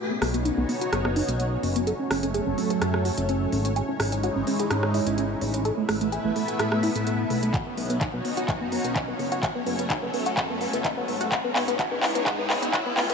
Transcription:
0.00 B3 C#4 D#4 F#4 C#5
0.11 B3
0.22 B1 B3, cross-stick, open hi-hat
0.34 B3, closed hi-hat
0.45 D#4, closed hi-hat
0.58 B1 B3
0.69 B3, open hi-hat
0.81 F#4, closed hi-hat
0.92 F#1 B3, cross-stick, closed hi-hat
1.05 B3, cross-stick
1.16 D#4, open hi-hat
1.28 B1 B3, closed hi-hat
1.40 B3, closed hi-hat
1.63 F#1 B3, open hi-hat
1.76 B3, closed hi-hat
1.87 F#3 A3 A4 C#5, closed hi-hat
1.99 C#4
2.11 F#1 C#4, cross-stick, open hi-hat
2.23 C#4, closed hi-hat
2.34 G#4, closed hi-hat
2.47 F#1 C#4
2.58 C#4, open hi-hat
2.70 A4, closed hi-hat
2.82 F#2 C#4, cross-stick, closed hi-hat
2.94 C#4, cross-stick
3.05 F#4, open hi-hat
3.18 F#1 C#4, closed hi-hat
3.29 C#4, closed hi-hat
3.52 G#1 C#4, open hi-hat
3.65 C#4, closed hi-hat
3.76 G#3 D#4 E4 G#4, closed hi-hat
3.89 C#4
4.00 G#1 C#4, cross-stick, open hi-hat
4.12 C#4, closed hi-hat
4.23 F#4, closed hi-hat
4.36 G#1 C#4
4.47 C#4, open hi-hat
4.59 G#4, closed hi-hat
4.71 G#2 C#4, cross-stick, closed hi-hat
4.83 C#4, cross-stick
4.94 E4, open hi-hat
5.07 G#1 C#4, closed hi-hat
5.18 C#4, closed hi-hat
5.41 A1 C#4, open hi-hat
5.54 C#4, closed hi-hat
5.65 A3 B3 E4 A4 B4 E5, closed hi-hat
5.77 A3
5.89 A1 A3, cross-stick, open hi-hat
6.01 A3, closed hi-hat
6.12 G#4, closed hi-hat
6.25 A1 A3
6.36 A3, open hi-hat
6.48 F#4, closed hi-hat
6.59 A2 A3, cross-stick, closed hi-hat
6.72 A3, cross-stick
6.83 E4, open hi-hat
6.95 A1 A3, closed hi-hat
7.07 A3, closed hi-hat
7.30 B1 A3, open hi-hat
7.43 A3, closed hi-hat
7.54 C#4 D#4 F#4 C#5, kick, clap, closed hi-hat, riser
7.66 B3
7.77 B1 B3, open hi-hat
7.90 B3, closed hi-hat
8.01 D#4, kick, clap, closed hi-hat
8.14 B1 B3
8.25 B3, open hi-hat
8.37 F#4, closed hi-hat
8.48 F#1 F#4, kick, clap, closed hi-hat
8.61 B3
8.72 B3, open hi-hat
8.84 B1 B3, closed hi-hat
8.96 D#4, kick, clap, closed hi-hat
9.08 B3
9.19 F#1 B3, open hi-hat
9.32 F#4, closed hi-hat
9.43 F#3 A3 F#4 A4, kick, clap, closed hi-hat
9.55 B3
9.66 F#1 B3, open hi-hat
9.79 B3, closed hi-hat
9.90 D#4, kick, clap, closed hi-hat
10.03 F#1 B3
10.14 B3, open hi-hat
10.26 F#4, closed hi-hat
10.37 F#2 F#4, kick, clap, closed hi-hat
10.50 B3
10.61 B3, open hi-hat
10.73 F#1 B3, closed hi-hat
10.85 D#4, kick, clap, closed hi-hat
10.97 B3
11.08 G#1 B3, open hi-hat
11.21 F#4, closed hi-hat
11.32 G#3 D#4 E4 F#4 C#5, kick, clap, closed hi-hat
11.44 B3
11.56 G#1 B3, clap, open hi-hat
11.68 B3, closed hi-hat
11.79 F#4, kick, clap, closed hi-hat
11.91 G#1 B3
12.03 B3, clap, open hi-hat
12.15 B3, closed hi-hat
12.26 G#2 F#4, kick, clap, closed hi-hat
12.39 B3
12.50 B3, clap, open hi-hat
12.62 G#1 B3, closed hi-hat
12.74 F#4, kick, clap, closed hi-hat
12.86 B3
12.97 A1 B3, clap, open hi-hat
13.10 B3, closed hi-hat

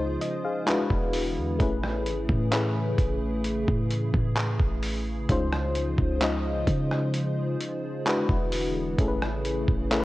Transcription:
Already playing: C#2 C#3 F3 G#3 C#4 F4 G#4 C5 D#5
0.00 D#4 C5
0.22 D#5, closed hi-hat
0.45 G#4 F5
0.66 D3 E3 G#3 B3 D4 E4 F#4 B4, clap, closed hi-hat
0.90 E1, kick
1.13 open hi-hat
1.37 E2
1.59 A1 C#3 A3 C#4 E4 G#4 B4, kick, closed hi-hat
1.83 cross-stick
2.06 G#1, closed hi-hat
2.29 A2, kick
2.51 A3 C#4 E4 G#4 B4, clap, closed hi-hat
2.98 A1, kick, closed hi-hat
3.44 closed hi-hat
3.68 A2, kick
3.91 closed hi-hat
4.14 A2, kick
4.37 clap, closed hi-hat
4.60 A1, kick
4.83 open hi-hat
5.29 C#2 F3 G#3 C#4 D#4 F4 C5, kick, closed hi-hat
5.52 cross-stick
5.75 closed hi-hat
5.98 C#2, kick
6.21 G#3 C#4 D#4 F4 D#5, clap, closed hi-hat
6.67 C#3, kick, closed hi-hat
6.91 cross-stick
7.14 closed hi-hat
7.60 closed hi-hat
8.06 D3 E3 G#3 B3 D4 E4 F#4 B4, clap, closed hi-hat
8.29 E1, kick
8.52 open hi-hat
8.98 A1 C#3 A3 C#4 E4 G#4 A4, kick, closed hi-hat
9.08 B4
9.22 cross-stick
9.45 closed hi-hat
9.68 A1, kick
9.90 A3 C#4 E4 G#4 A#4, clap, closed hi-hat
10.00 B4

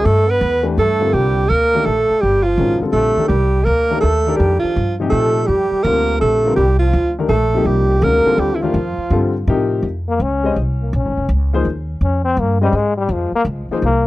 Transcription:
0.03 G2 A3 A4
0.28 B3 B4
0.41 E2
0.63 E3 A3 D4 G4 B4
0.78 G2 A3 A4
1.00 D3 G3 C4 F4 A#4
1.13 C2 G3 G4
1.49 D2 A#3 A#4
1.74 D#3 A3 D4 G4 A#4
1.85 A#1 A3 A4
2.10 muted upright bass stroke
2.21 G1 G3 G4
2.43 F3 F4
2.58 A1 D#3 G#3 C#4 F#4 A#4
2.80 D3 G3 C4 F4 A4, muted upright bass stroke
2.92 A#1 A3 A4
3.17 D#3 A3 D4 G4 A#4, muted upright bass stroke
3.28 C2 G3 G4
3.64 D2 A#3 A#4
3.91 D#3 A3 D4 G4 A#4
4.00 D#2 A3 A4
4.27 D#3 D4 G4 A4 A#4
4.36 F2 G3 G4
4.59 F3 F4
4.64 muted upright bass stroke
4.76 G2
5.00 A#2 C3 F3 D#4 G4
5.10 A#2 A3 A4
5.46 F2 G3 G4
5.72 muted upright bass stroke
5.83 D2 D3 G3 A#3 C4 F4 A#4
6.20 A#1 A3 A4
6.45 D3 G3 C4 F4 A#4
6.56 C2 G3 G4
6.79 F3 F4
6.93 D2
7.19 D#3 A3 D4 G4 A#4
7.28 A#1 A3 A4
7.54 C3 F3 A#3 D#4 G4
7.63 C2 G3 G4
8.01 D2 D#3 G#3 A#3 C#4 F#4 A#4
8.26 D3 G3 C4 F4 A4, muted upright bass stroke
8.37 D#2 G3 G4
8.53 E3 E4
8.60 D#3 F3 A3 D4 F4 G4
8.64 A#4
8.74 F2
8.98 muted upright bass stroke
9.10 G2 D3 G3 C4 F4 A4
9.47 A2 C3 F3 D#4 G4 A#4
9.83 F2
10.08 A#3
10.20 C#2 C#4
10.43 G#3 C#4 G4 C5 D#5
10.56 C2
10.82 A#3
10.93 A#1 C#4
11.05 G#1
11.17 F1
11.29 C#2
11.53 F3 A#3 D#4 G#4 C5
11.65 D#2
12.01 F2 C#4
12.25 C4
12.37 G2 A#3
12.61 G3 G#3 C#4 G4 C5 D#5
12.73 G#2 G#3
12.98 G3
13.09 F2 F3
13.32 A#3, muted upright bass stroke
13.45 C#2
13.69 F3 A#3 D#4 G#4 C5, muted upright bass stroke
13.82 C2 A#3

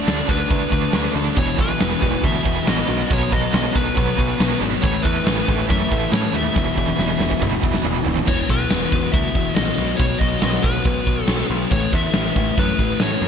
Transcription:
Already playing: D3 A3 E4
0.06 D2 D3 A3 D4 D5, snare, crash
0.28 D2 D3 A3 D4 B4, kick, crash
0.50 D2 D3 A3 D4, kick, crash
0.72 D2 D3 A3 D4, kick, crash
0.93 D2 D3 A3 D4, snare, crash
1.15 D2 D3 A3 D4, crash
1.35 E1 E2 B2 E3 B3 F#4 C#5, kick, crash
1.58 B1 E2 B2 E3 B4, kick, crash
1.80 E1 E2 B2 E3, snare, crash
2.02 E1 E2 B2 E3, kick, crash
2.23 D2 E2 B2 E3 E5, kick, crash
2.45 E1 E2 B2 E3, kick, crash
2.67 A1 E2 B2 E3 D#5, snare, crash
2.88 B1 B2 F#3 B3 C#5, crash
3.10 B1 B2 F#3 B3 C#5, kick, crash
3.31 B1 B2 F#3 B3 D#5, kick, crash
3.53 B1 B2 F#3 B3 D#5, snare, crash
3.75 B1 B2 F#3 B3 B4, kick, crash
3.95 B1 B2 F#3 B3, kick, crash
4.17 B1 B2 F#3 B3, kick, crash
4.39 B1 B2 F#3 B3, snare, crash
4.61 G#1 B2 F#3 B3, crash
4.82 A1 A2 E3 A3 E4 B4 C#5, kick, crash
5.03 E2 A2 E3 A3 B4, kick, crash
5.26 A1 A2 E3 A3, snare, crash
5.48 A1 A2 E3 A3, kick, crash
5.69 F#2 A2 E3 A3 E5, kick, crash
5.91 A1 A2 E3 A3, kick, crash
6.12 A2 E3 A3 C#5, snare, crash
6.33 D#2 A2 E3 A3 E5, crash
6.56 E1 E2 B2 E3 B3 F#4, kick, snare
6.77 E1 E2 B2 E3, kick
6.88 high tom
6.99 E1 E2 B2 E3, snare
7.20 E1 E2 B2 E3, snare
7.31 kick
7.41 E1 E2 B2 E3, kick, mid tom
7.63 E1 E2 B2 E3, kick
7.74 snare
7.85 E1 E2 B2 E3, floor tom
8.05 E1 E2 B2 E3, floor tom
8.17 floor tom
8.27 E1 E2 B2 E3 B3 F#4 C#5, kick, crash
8.49 B1 E2 B2 E3 B4, kick, crash
8.70 E1 E2 B2 E3, snare, crash
8.92 E1 E2 B2 E3, kick, crash
9.12 D2 E2 B2 E3 E5, kick, crash
9.35 E1 E2 B2 E3, kick, crash
9.55 A#1 E2 B2 E3 D#5, snare, crash
9.77 B1 B2 F#3 B3 C#5, crash
9.97 B1 B2 F#3 B3 C#5, kick, crash
10.19 B1 B2 F#3 B3 D#5, kick, crash
10.42 B1 B2 F#3 B3 D#5, snare, crash
10.63 B1 B2 F#3 B3 B4, kick, crash
10.85 B1 B2 F#3 B3, kick, crash
11.07 B1 B2 F#3 B3, kick, crash
11.22 A4
11.28 B1 B2 F#3 B3, snare, crash
11.50 B1 B2 F#3 B3, crash
11.71 A1 A2 E3 A3 E4 B4 C#5, kick, crash
11.92 E2 A2 E3 A3 E5, kick, crash
12.14 A1 A2 E3 A3, snare, crash
12.35 A1 A2 E3 A3, kick, crash
12.57 F#2 A2 E3 A3 B4, kick, crash
12.79 A1 A2 E3 A3, kick, crash
13.00 A2 E3 A3 C#5, snare, crash
13.22 F#2 A2 E3 A3, crash

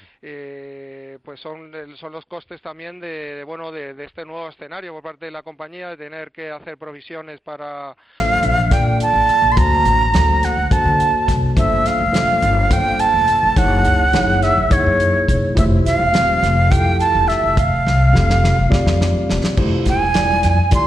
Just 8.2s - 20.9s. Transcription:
Already playing: A1 A#3 D4 F4 A4 C5 F5
8.43 A#1, closed hi-hat
8.71 A#2 A#3 D4 F4 A4 D5 G5, kick, snare, closed hi-hat
9.00 A5, closed hi-hat
9.13 A1
9.29 closed hi-hat
9.42 A#1
9.52 C6
9.56 D2 A3 A#3 D4 F#4 C5 A#5, kick, closed hi-hat
9.85 A1, closed hi-hat
10.13 D2 A#3 D4 F#4 A4 C5, snare, closed hi-hat
10.43 F#5, snare, closed hi-hat
10.57 D2
10.70 A#3 D4 F#4 A4 C5 A5, kick, closed hi-hat
10.85 D3
11.00 closed hi-hat
11.28 C2, kick, snare, closed hi-hat
11.43 muted upright bass stroke
11.56 G1 A#3 D4 F4 A4 C5 E5, kick, closed hi-hat
11.86 F5, muted upright bass stroke, snare, closed hi-hat
12.01 F1
12.12 A#3 D4 F4 A4 C5, snare, closed hi-hat
12.42 G1, closed hi-hat
12.70 G2 A#3 D4 F4 A4 C5 G5, kick, closed hi-hat
12.99 A5, closed hi-hat
13.14 F1
13.28 closed hi-hat
13.43 G1
13.56 F#1 A#3 D#4 E4 G#4 C#5 F#5, kick, closed hi-hat
13.85 C#2, closed hi-hat
14.13 F#1 A#3 D#4 E4 G#4 C#5, snare, closed hi-hat
14.42 E5, snare, closed hi-hat
14.58 F#1
14.70 A#3 D#4 E4 G#4 C#5, muted upright bass stroke, kick, closed hi-hat
14.86 F#2
15.00 closed hi-hat
15.28 E1, kick, closed hi-hat
15.43 muted upright bass stroke
15.55 F1 A3 E4 F4 G4 C5 E5, kick, closed hi-hat
15.86 F5, muted upright bass stroke, snare, closed hi-hat
15.99 E1
16.13 A3 C4 F4 G4 C5, snare, closed hi-hat
16.43 F1, snare, closed hi-hat
16.70 A3 E4 F4 G4 A4 G5, kick, closed hi-hat
17.00 A5, closed hi-hat
17.15 E1
17.28 E5, snare, closed hi-hat
17.44 F1
17.57 F5, kick, closed hi-hat
17.87 C2, snare
18.13 F1 A3 C4 F4 G4 A4, snare
18.30 snare
18.44 snare
18.58 F1
18.69 A3 C4 F4 G4 D5, kick, snare
18.86 F2, snare
19.01 snare
19.29 E1, snare
19.44 muted upright bass stroke, snare
19.57 F1 A3 E4 F4 G4 C5, kick, crash
19.86 E1 G#5, kick, snare, closed hi-hat
20.14 G3 A3 E4 F4 D5, snare, closed hi-hat
20.43 F2, snare, closed hi-hat
20.71 A3 E4 F4 G4 D5 C6, muted upright bass stroke, kick, snare, closed hi-hat

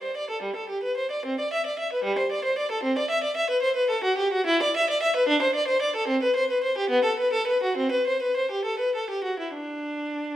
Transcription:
0.03 C5
0.17 D5
0.30 A4
0.42 G3
0.56 A4
0.69 G4
0.83 B4
0.97 C5
1.11 D5
1.25 C4
1.40 D5
1.53 E5
1.66 D5
1.79 E5
1.93 B4
2.04 G3
2.18 C5
2.32 D5
2.44 C5
2.58 D5
2.71 A4
2.83 C4
2.98 D5
3.10 E5
3.24 D5
3.37 E5
3.50 B4
3.62 C5
3.76 B4
3.90 A4
4.04 F#4
4.18 G4
4.33 F#4
4.46 E4
4.62 D5
4.77 E5
4.90 D5
5.03 E5
5.16 B4
5.28 D4
5.42 C5
5.55 D5
5.67 C5
5.82 D5
5.96 A4
6.08 C4
6.22 B4
6.36 C5
6.50 B4
6.63 C5
6.78 G4
6.89 B3
7.05 A4
7.19 B4
7.33 A4
7.47 B4
7.63 F#4
7.77 C4
7.91 B4
8.07 C5
8.22 B4
8.36 C5
8.51 G4
8.65 A4
8.79 B4
8.95 A4
9.10 G4
9.24 F#4
9.39 E4
9.54 D4

